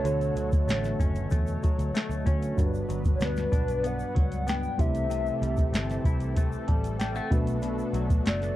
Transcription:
Already playing: B2 F#3 A3 D4 F#4 A4 C#5
0.03 D2 D3 A3 D4 F#4 C#5, closed hi-hat, shaker
0.21 closed hi-hat, shaker
0.36 D2 F#3, closed hi-hat, shaker
0.52 kick, closed hi-hat, shaker
0.67 A1 A3, snare, closed hi-hat, shaker
0.84 snare, closed hi-hat, shaker
0.99 F#1 C#4, kick, closed hi-hat, shaker
1.15 closed hi-hat, shaker
1.30 E2 A3, kick, closed hi-hat, shaker
1.47 closed hi-hat, shaker
1.63 F#3, muted picked electric bass stroke, kick, closed hi-hat, shaker
1.79 D2, closed hi-hat, shaker
1.93 A3, muted picked electric bass stroke, snare, closed hi-hat, shaker
2.09 D2, closed hi-hat, shaker
2.25 D3 A3 C#4 D4 F#4 C#5, kick, closed hi-hat, shaker
2.42 closed hi-hat, shaker
2.56 G1 G2 G3 B3 D4 F#4 A#4 B4, kick, closed hi-hat, shaker
2.66 B4
2.74 shaker
2.89 G1 F#3, closed hi-hat, shaker
3.04 kick, closed hi-hat, shaker
3.15 C#5
3.20 D2 B3 B4, snare, closed hi-hat, shaker
3.36 snare, closed hi-hat, shaker
3.52 B1 D4, kick, closed hi-hat, shaker
3.68 closed hi-hat, shaker
3.84 B3 F#5, closed hi-hat, shaker
3.99 shaker
4.15 C#2 F#3, kick, closed hi-hat
4.32 closed hi-hat, shaker
4.47 B3 G5, snare, closed hi-hat, shaker
4.63 shaker
4.78 C2 C3 E3 A3 C4 E4 G4 A4 C5 E5, kick, closed hi-hat, shaker
4.95 closed hi-hat, shaker
5.10 C3, closed hi-hat, shaker
5.26 shaker
5.42 C2 G3, closed hi-hat, shaker
5.57 kick, closed hi-hat, shaker
5.72 G1 A3, snare, closed hi-hat, shaker
5.90 snare, closed hi-hat, shaker
6.04 C2 E4, kick, closed hi-hat, shaker
6.20 closed hi-hat, shaker
6.36 A3, kick, closed hi-hat, shaker
6.52 shaker
6.68 A1 G3 A5, kick, closed hi-hat
6.84 closed hi-hat, shaker
6.99 G3 G5, snare, closed hi-hat, shaker
7.15 A3 F#5, shaker
7.30 B1 B2 A3 B3 D4 F#4 B4 E5, kick, closed hi-hat, shaker
7.47 closed hi-hat, shaker
7.62 B2, closed hi-hat, shaker
7.79 shaker
7.93 B1 F#3, closed hi-hat, shaker
8.10 kick, closed hi-hat, shaker
8.25 F#1 A3 D5, snare, closed hi-hat, shaker
8.42 snare, closed hi-hat, shaker

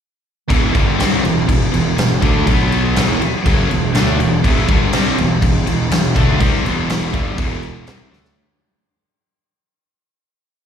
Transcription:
0.49 E1 E2 B2 E3, kick, crash
0.74 G1 G2 D3 G3, kick, crash
0.98 C2 C3 G3 C4, snare, crash
1.23 E1 E2 B2, crash
1.48 E1 E2 B2, kick, crash
1.72 E1 E2 B2, crash
1.96 E1 E2 B2, snare, crash
2.22 D2 D3 A3 D4, kick, crash
2.47 B1 B2 F#3 B3, kick, crash
2.72 crash
2.96 E1 E2 B2 E3, snare, crash
3.21 muted distorted electric guitar stroke, muted fingered electric bass stroke, crash
3.45 F#1 F#2 C#3 F#3, kick, crash
3.70 E1 E2 B2, crash
3.95 D2 D3 A3 D4, snare, crash
4.20 E1 E2 B2, crash
4.44 E1 E2 B2 E3, kick, crash
4.68 G1 G2 D3 G3, kick, crash
4.92 C2 C3 G3 C4, snare, crash
5.18 E1 E2 B2, crash
5.42 E1 E2 B2, kick, crash
5.66 E1 E2 B2, crash
5.91 E1 E2 B2, snare, crash
6.16 D2 D3 A3 D4, kick, crash
6.39 C2 C3 G3 C4, kick, crash
6.63 E1 E2 B2 E3, crash
6.90 snare, crash
7.13 G1 G2 D3 G3, kick, crash
7.38 E1 E2 B2 E3, kick, crash
7.63 crash
7.87 C2 C3 G3 C4, snare, crash
8.10 D2 D3 A3 D4, snare
8.25 snare

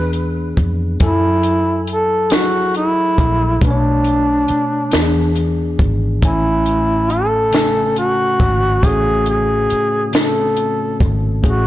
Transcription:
Already playing: E2 E3 B3 D4 G#4 B4
0.13 closed hi-hat
0.57 F2, kick, closed hi-hat
1.00 F#2 F#3 E4 A4 G#5, kick, closed hi-hat
1.43 closed hi-hat
1.87 A4, closed hi-hat
2.30 F#3 E4 F#4 G#4 A4, snare, closed hi-hat
2.74 E4, closed hi-hat
3.18 A#1, kick, closed hi-hat
3.61 B1 B2 A3 D4 B4, kick, closed hi-hat
3.71 C#5
4.04 closed hi-hat
4.48 muted fingered electric bass stroke, closed hi-hat
4.91 E2 E3 B3 D4 F#4, snare, closed hi-hat
5.01 G#4
5.36 closed hi-hat
5.79 G#1, kick, closed hi-hat
6.22 A1 A2 A3 C#4 E4 G#5, kick, closed hi-hat
6.66 closed hi-hat
7.10 A4, closed hi-hat
7.52 C#3 A3 C#4 G#5, snare, closed hi-hat
7.96 F#4, closed hi-hat
8.40 G#1, kick, closed hi-hat
8.83 A1 A2 A3 C#4 F#4 G#4, kick, closed hi-hat
9.26 G#4, closed hi-hat
9.70 muted fingered electric bass stroke, closed hi-hat
10.12 C#3 A3 C4 A4, snare, closed hi-hat
10.16 A4
10.21 C#4
10.57 closed hi-hat
11.00 G#1, kick, closed hi-hat
11.42 A1 A2 A3 C#4 G#4, kick, closed hi-hat
11.46 F#4

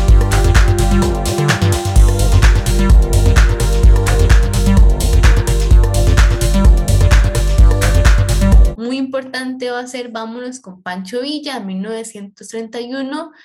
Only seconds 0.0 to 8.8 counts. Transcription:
Already playing: G3 F4 G4
0.08 G2, kick, closed hi-hat, open hi-hat
0.21 cross-stick, closed hi-hat
0.31 G1 G#2, clap, closed hi-hat, open hi-hat, ride
0.44 F2, closed hi-hat, mid tom
0.55 G2, kick, cross-stick, snare, clap, closed hi-hat
0.68 G2, closed hi-hat, mid tom
0.79 G1 A#2, snare, closed hi-hat, open hi-hat, ride
0.91 G3, closed hi-hat, mid tom
1.02 G1, cross-stick, snare, closed hi-hat
1.15 closed hi-hat
1.25 C3, snare, closed hi-hat, open hi-hat, ride
1.38 D3, cross-stick, closed hi-hat
1.49 G2, snare, clap, closed hi-hat
1.61 G2, snare, closed hi-hat
1.72 G1, snare, closed hi-hat, open hi-hat, ride
1.85 snare, closed hi-hat, mid tom
1.96 G2 A#4, kick, closed hi-hat, crash
2.08 cross-stick, closed hi-hat
2.19 G1 G#2, closed hi-hat, open hi-hat, ride
2.32 F2, snare, closed hi-hat, mid tom
2.42 G2, kick, cross-stick, snare, clap, closed hi-hat
2.55 G2, snare, closed hi-hat
2.66 G1 A#2, closed hi-hat, open hi-hat, ride
2.79 G3, closed hi-hat
2.90 G1, kick, cross-stick, closed hi-hat
3.02 F1, closed hi-hat
3.13 G1 G#2, closed hi-hat, mid tom, open hi-hat, ride
3.26 F2, cross-stick, closed hi-hat
3.36 G#2, kick, snare, clap, closed hi-hat
3.49 G2, closed hi-hat
3.60 G1 A#2, cross-stick, closed hi-hat, open hi-hat, ride
3.73 snare, closed hi-hat
3.83 G2, kick, closed hi-hat, open hi-hat
3.96 cross-stick, closed hi-hat
4.06 G1 G#2, clap, closed hi-hat, open hi-hat, ride
4.19 F2, closed hi-hat
4.30 G2, kick, cross-stick, snare, clap, closed hi-hat
4.43 G2, closed hi-hat, mid tom
4.53 G1 A#2, snare, closed hi-hat, open hi-hat, ride
4.66 G3, closed hi-hat, mid tom
4.77 G1, kick, cross-stick, closed hi-hat
4.90 F1, closed hi-hat
5.00 G1 G#2, closed hi-hat, open hi-hat, ride
5.13 F2, kick, cross-stick, closed hi-hat
5.24 G#2, kick, snare, clap, closed hi-hat
5.37 G2, closed hi-hat
5.47 G1 A#2, cross-stick, closed hi-hat, open hi-hat, ride
5.60 snare, closed hi-hat
5.71 G2 D5, kick, closed hi-hat
5.83 cross-stick, closed hi-hat
5.94 G1 G#2, closed hi-hat, open hi-hat, ride
6.07 F2, snare, closed hi-hat, mid tom
6.17 G2, kick, cross-stick, snare, clap, closed hi-hat
6.30 G2, snare, closed hi-hat
6.41 G1 A#2, closed hi-hat, open hi-hat, ride
6.54 G3, closed hi-hat
6.64 G1, kick, cross-stick, closed hi-hat
6.77 F1, closed hi-hat
6.88 G1 G#2, closed hi-hat, mid tom, open hi-hat, ride
7.01 F2, cross-stick, closed hi-hat
7.11 G#2, kick, snare, clap, closed hi-hat
7.24 G2, closed hi-hat
7.35 G1 A#2, cross-stick, closed hi-hat, open hi-hat, ride
7.47 snare, closed hi-hat
7.58 G2, kick, closed hi-hat, open hi-hat
7.71 cross-stick, closed hi-hat
7.82 G1 G#2, clap, closed hi-hat, open hi-hat, ride
7.94 F2, closed hi-hat
8.05 G2, kick, cross-stick, snare, clap, closed hi-hat
8.18 G2, closed hi-hat, mid tom
8.29 G1 A#2, snare, closed hi-hat, open hi-hat, ride
8.41 G3, closed hi-hat, mid tom
8.52 G1, kick, cross-stick, closed hi-hat
8.65 F1, closed hi-hat

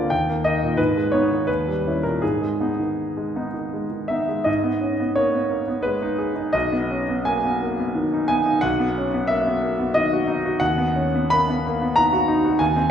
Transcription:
Already playing: D2 D3 A#3 F4 D5 G5 G#5
0.10 D#2 G5
0.29 A#3
0.44 A#3 D#4 D#5
0.63 A#2
0.77 G#2 B4
0.97 G#3
1.12 B3 D#4 C#5
1.31 D#3
1.47 D#2 B4
1.68 G3
1.86 C#4 E4
2.03 A#2 A#4
2.22 G#2 G#4
2.41 G#3
2.60 B3 D#4
2.79 D#3
3.17 G#3
3.36 B3 D#4
3.54 D#3
3.73 G#3
3.91 D#3
4.08 B3 D#4 E5
4.29 G#3
4.44 G#2 D#5
4.64 B3
4.81 C#4
5.00 B3
5.16 A#3 C#5
5.34 B3
5.50 A#3
5.68 B3
5.83 G#3 B4
6.02 D#4
6.18 G#4
6.36 D#4
6.53 B1 D#5
6.72 B3
6.91 C#4
7.09 B3
7.25 A#3 G#5
7.45 B3
7.62 A#3
7.80 B3
7.95 D#3
8.14 D#4
8.28 B3 G#5
8.45 D#4
8.61 B1 F#5
8.80 B3
8.98 C#4
9.14 B3
9.27 A#3 E5
9.47 B3
9.63 A#3
9.79 B3
9.94 D#3 D#5
10.13 F#4
10.28 D#4
10.45 F#4
10.60 D#2 F#5
10.78 B3
10.96 C#4
11.15 B3
11.30 A#3 B5
11.50 B3
11.67 A#3
11.82 B3
11.96 D#3 A#5
12.13 F#4
12.28 D#4
12.45 F#4
12.59 D#2 G#5
12.76 C4

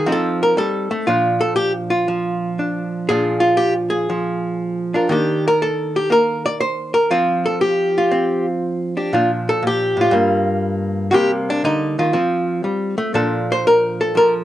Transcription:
0.06 F3 C4 D#4
0.12 A4
0.43 A#4
0.57 G3 A4
0.91 A3
1.07 A#2 F3 D4 F4
1.41 A4
1.56 G4
1.90 F4
2.08 F3
2.59 D4
3.09 A#2 F3 D4 F4 G#4
3.40 F4
3.57 G4
3.90 G#4
4.10 F3
4.94 D4 F4 A#4
5.09 D#3 A#3 D4 G4
5.48 A#4
5.62 A4
5.96 G4
6.10 A#3 A#4
6.46 D5
6.60 C5
6.94 A#4
7.11 F3 C4 F4
7.46 A4
7.61 G4
7.98 F4
8.11 C4
8.97 D4 G4
9.13 A#2 F3 D4 F4
9.49 A4
9.63 A#2
9.67 G4
9.97 A2
10.01 F4
10.11 G2 G3 A#3
11.11 C3 G3 A#3 F#4 G4
11.50 D4
11.64 D3 D#4
11.99 D#3 F4
12.13 F3 C4
12.64 G3
12.98 A3
13.14 A#2 F3 D4 A4
13.52 C5
13.67 A#4
14.01 A4
14.15 F3 A#4

